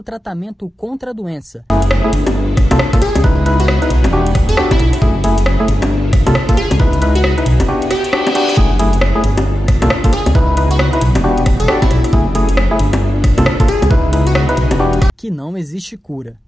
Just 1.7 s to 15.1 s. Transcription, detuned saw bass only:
Already playing: F#1
2.13 G1
2.27 G1
2.71 C2
3.16 C#2
3.24 C#2
3.91 B1
4.04 E1
4.35 D1
4.49 E1
4.80 B1
5.02 F#1
5.68 G1
5.82 G1
6.27 C2
6.71 C#2
6.80 C#2
7.46 B1
7.60 E1
8.57 F#1
9.24 G1
9.38 G1
9.82 C2
10.27 C#2
10.35 C#2
11.02 B1
11.16 E1
11.46 D1
11.60 E1
11.91 B1
12.13 F#1
12.80 G1
12.93 G1
13.38 C2
13.82 C#2
13.91 C#2
14.57 B1
14.71 E1
15.02 E1

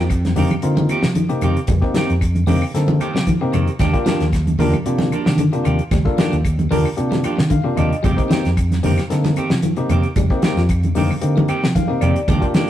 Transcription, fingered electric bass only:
Already playing: F2
0.37 F2
0.63 D3
0.90 muted fingered electric bass stroke
1.04 F3
1.42 F2
1.68 F2
1.95 muted fingered electric bass stroke
2.09 F2
2.47 F2
2.74 D3
3.00 muted fingered electric bass stroke
3.14 F3
3.54 F2
3.79 D#2
4.07 muted fingered electric bass stroke
4.20 D#2
4.59 D#2
4.86 C3
5.12 muted fingered electric bass stroke
5.27 D#3
5.65 D#2
5.91 D#2
6.18 muted fingered electric bass stroke
6.32 D#2
6.71 D#2
6.98 C3
7.25 muted fingered electric bass stroke
7.39 D#3
7.78 D#2
8.04 F2
8.32 muted fingered electric bass stroke
8.45 F2
8.84 F2
9.11 D3
9.38 muted fingered electric bass stroke
9.50 F3
9.90 F2
10.16 F2
10.43 muted fingered electric bass stroke
10.56 F2
10.95 F2
11.22 D3
11.49 muted fingered electric bass stroke
11.63 F3
12.02 F2
12.28 D#2
12.55 muted fingered electric bass stroke

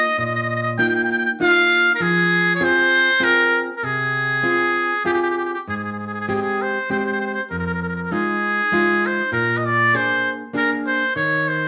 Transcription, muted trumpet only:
Already playing: D#5
0.19 D#5
0.26 D#5
0.35 D#5
0.43 D#5
0.49 D#5
0.55 D#5
0.63 D#5
0.78 G5
0.89 G5
0.95 G5
1.04 G5
1.12 G5
1.18 G5
1.25 G5
1.42 F5
1.95 A#4
2.02 G#4
2.55 C#5
2.64 C5
3.24 A#4
3.76 A#4
3.84 G#4
5.06 G4
5.13 G4
5.22 G4
5.30 G4
5.38 G4
5.45 G4
5.54 G4
5.69 G#4
5.77 G#4
5.84 G#4
5.92 G#4
5.99 G#4
6.07 G#4
6.13 G#4
6.21 G#4
6.28 G#4
6.35 G#4
6.42 G#4
6.62 C5
6.92 C5
6.99 C5
7.06 C5
7.13 C5
7.21 C5
7.26 C5
7.34 C5
7.51 A#4
7.59 A#4
7.67 A#4
7.74 A#4
7.83 A#4
7.88 A#4
7.96 A#4
8.04 A#4
8.12 G#4
9.06 C5
9.33 A#4
9.57 D#5
9.66 D5
9.96 C5
10.57 A#4
10.87 C5
11.16 C#5
11.49 C5

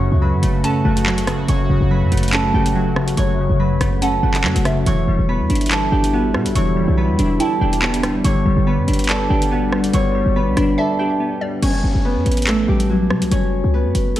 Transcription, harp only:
Already playing: A3 F#4 A4 B4 C#5 F#5 A5 C#6
0.22 B4 B5
0.64 A4 A5
0.85 F#4 F#5
1.49 C#5 C#6
1.91 B4 B5
2.33 A4 A5
2.54 G4 G5
2.75 F#4 F#5
3.17 C#5 C#6
3.60 B4 B5
4.02 A4 A5
4.23 F#4 F#5
4.87 C#5 C#6
5.29 B4 B5
5.72 A4 A5
5.92 G4 G5
6.13 F#4 F#5
6.55 C#5 C#6
6.97 B4 B5
7.40 A4 A5
7.61 G4 G5
8.24 C#5 C#6
8.67 B4 B5
9.09 A4 A5
9.30 G4 G5
9.51 F#4 F#5
9.94 C#5 C#6
10.36 B4 B5
10.78 A4 A5
10.99 G4 G5
11.62 C#4 C#5
12.05 B3 B4
12.47 A3 A4
12.68 G3 G4
12.90 F#3 F#4
13.31 C#4 C#5
13.74 B3 B4
14.16 A4

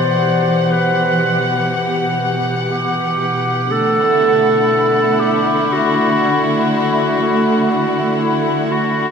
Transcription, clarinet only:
Already playing: C5
0.71 B4
2.71 G4
3.71 A4
5.19 G4
5.73 F#4
6.72 F#4
8.21 E4
8.72 F#4

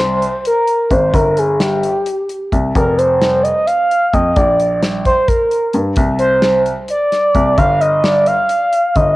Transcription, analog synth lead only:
Already playing: C5
0.47 A#4
0.92 C5
1.15 A#4
1.38 G#4
1.61 G4
2.77 A#4
2.98 C5
3.43 D#5
3.66 F5
4.13 D#5
4.36 D5
5.06 C5
5.28 A#4
6.19 C5
6.90 D5
7.58 F5
7.81 D#5
8.04 D5
8.27 F5
8.96 D#5

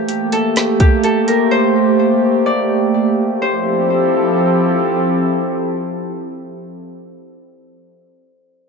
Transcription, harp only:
Already playing: G4 E5
0.33 A4
0.80 G4
1.04 A4
1.28 A#4
1.51 C5
2.46 D5
3.42 C5

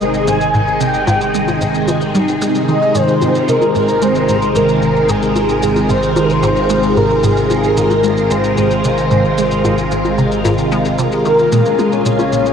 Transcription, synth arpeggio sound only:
0.00 G#3
0.27 G#2
0.54 G#2
0.81 C3
1.08 G#2
1.34 G#3
1.61 G#2
1.88 G#2
2.15 G3
2.42 G#3
2.68 D#3
2.95 G#2
3.22 G#2
3.48 C3
3.75 G#2
4.02 G#3
4.29 G#2
4.56 G#2
4.82 C3
5.09 G#2
5.36 G#3
5.63 G#2
5.90 G#2
6.16 C3
6.43 G#2
6.70 G#3
6.97 G#2
7.24 G#2
7.50 C3
7.77 G#2
8.04 G#3
8.31 G#2
8.57 G#2
8.84 C3
9.11 G#2
9.38 G#3
9.65 G#2
9.91 G#2
10.18 C3
10.45 G#2
10.72 G#3
10.99 C3
11.25 D#3
11.52 A#2
11.79 A#3
12.06 A#2
12.32 A#2

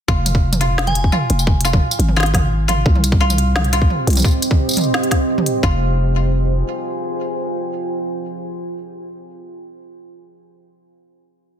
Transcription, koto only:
0.08 F4
0.61 F4
1.12 F4
1.65 F4
2.16 F4
2.68 F4
3.21 F4
3.73 F4
5.63 F4

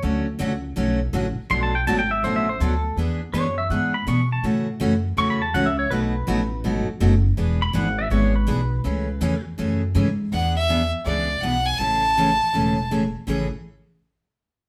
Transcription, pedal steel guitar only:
1.51 C6
1.63 A5
1.75 G5
1.87 A5
1.99 G5
2.11 E5
2.24 C5
2.36 E5
2.49 C5
2.61 A4
3.34 C#5
3.58 E5
3.71 F#5
3.94 B5
4.08 C#6
4.32 A5
5.18 C#6
5.30 B5
5.42 A5
5.54 F#5
5.66 E5
5.79 C#5
5.91 B4
6.02 B4
7.62 B5
7.75 F#5
7.99 E5
8.11 C#5
8.36 B4

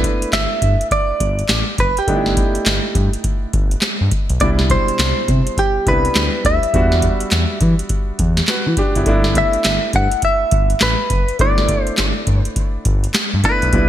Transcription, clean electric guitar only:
Already playing: B4
0.33 E5
0.92 D5
1.80 B4
1.99 G4
4.41 D5
4.71 C5
5.59 G4
5.88 B4
6.46 E5
9.38 E5
9.96 F#5
10.25 E5
10.83 B4
11.41 D5
11.83 C5
13.45 B4

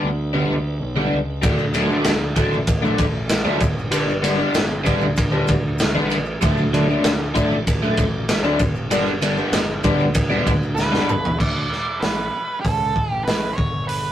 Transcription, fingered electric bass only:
0.03 D2
0.50 D2
0.80 B1
1.12 C#2
1.43 D2
2.06 D2
2.52 A1
2.99 A1
3.45 D2
3.61 G1
4.55 G1
5.01 D2
5.49 D2
5.95 A1
6.42 D2
7.04 D2
7.50 A1
7.98 A1
8.42 D2
8.60 G1
9.52 G1
9.98 D2
10.46 D2
10.92 G1
11.40 D2
12.02 A1
12.65 C#2
13.11 A1
13.58 G1

